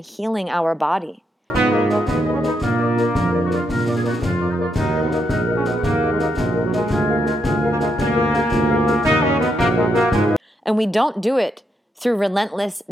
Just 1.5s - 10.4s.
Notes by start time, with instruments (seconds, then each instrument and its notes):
1.54 tuba G#2, trombone section B3, euphonium F4, woodwind section G#4 D#5, concert bass drum, snare
1.72 trombone section A#3, french horn section G#4 B4, trumpet section D#5
1.90 trombone section G#3, french horn section G#4 B4, trumpet section D#5, snare
2.07 tuba D#2, trombone section B3, euphonium D#4, woodwind section G#4 D#5, concert bass drum, snare
2.25 french horn section G#4 B4, trumpet section D#5
2.33 trombone section C#4
2.43 trombone section D#4, french horn section G#4 B4, trumpet section D#5, snare
2.62 tuba A#2, trombone section A#3, euphonium D4, woodwind section A#4 D5, concert bass drum, snare
2.79 french horn section F4 A#4, trumpet section D5
2.96 french horn section F4 A#4, trumpet section D5, snare
3.15 tuba F2, woodwind section A#4, concert bass drum, snare
3.31 french horn section F4 A#4, trumpet section D5
3.45 french horn section F4, woodwind section F#4
3.49 french horn section A#4, trumpet section D5, snare
3.54 woodwind section F4
3.69 tuba A#2, woodwind section A#4, concert bass drum, snare
3.86 french horn section F4 A#4, trumpet section D5
3.97 woodwind section G#4
4.04 french horn section F4 A#4, woodwind section F#4, trumpet section D5
4.22 tuba F2, woodwind section F4, concert bass drum, snare
4.40 french horn section F4 A#4, trumpet section D5
4.50 woodwind section D#4
4.58 french horn section F4 A#4, woodwind section F4, trumpet section D5
4.76 tuba D#2, trombone section D#4, euphonium F#4, woodwind section A#4 F#5, concert bass drum, snare, crash
4.94 french horn section F#4 A#4, trumpet section D#5
5.02 trombone section B3
5.10 trombone section A#3, french horn section F#4 A#4, trumpet section D#5, snare
5.29 tuba A#1, trombone section D#4, euphonium G#4, woodwind section A#4 F#5, concert bass drum, snare
5.47 french horn section F#4 A#4, trumpet section D#5
5.57 trombone section C#4
5.65 trombone section B3, french horn section F#4 A#4, trumpet section D#5, snare
5.83 tuba D#2, trombone section A#3, woodwind section A#4 F#5, concert bass drum, snare
6.01 french horn section F#4 A#4, trumpet section D#5
6.12 trombone section G#3
6.19 trombone section A#3, french horn section F#4 A#4, trumpet section D#5, snare
6.37 tuba A#1, trombone section G#3, euphonium F#4, concert bass drum, snare
6.55 french horn section F#4 A#4, trumpet section D#5
6.65 trombone section F#3
6.73 trombone section G#3, french horn section F#4 A#4, trumpet section D#5, snare
6.90 tuba D2, euphonium F4, woodwind section A#4 G#5, concert bass drum, snare
7.09 french horn section G#4 A#4, trumpet section F5
7.18 trombone section A#3
7.26 trombone section G#3, french horn section G#4 A#4, trumpet section F5, snare
7.44 tuba D2, trombone section G#3, euphonium F4, woodwind section A#4 G#5, concert bass drum, snare
7.62 french horn section G#4 A#4, trumpet section F5
7.72 trombone section A#3
7.79 trombone section G#3, french horn section G#4 A#4, trumpet section F5, snare
7.97 tuba D2, trombone section A#3, euphonium D4, woodwind section A#4 G#5, concert bass drum, snare
8.15 euphonium F4, french horn section G#4 A#4, trumpet section F5
8.33 euphonium F#4, french horn section G#4 A#4, trumpet section F5, snare
8.51 tuba D2, euphonium F4, concert bass drum, snare
8.69 french horn section G#4 A#4, trumpet section F5
8.87 french horn section G#4 A#4, trumpet section F5, snare
9.05 tuba D#2, trombone section D#4, euphonium D#4, woodwind section A#4 F#5, concert bass drum, snare, crash
9.22 trombone section C#4, french horn section F#4 A#4, trumpet section D#5
9.40 trombone section B3, french horn section F#4 A#4, trumpet section D#5, snare
9.58 tuba A#1, trombone section A#3, euphonium F#4, woodwind section A#4 F#5, concert bass drum, snare
9.76 trombone section G#3, french horn section F#4 A#4, trumpet section D#5
9.94 trombone section A#3, french horn section F#4 A#4, trumpet section D#5, snare
10.12 tuba G#2, trombone section G#3, euphonium F4, woodwind section B4 G#5, concert bass drum, snare
10.29 french horn section G#4 B4, trumpet section D#5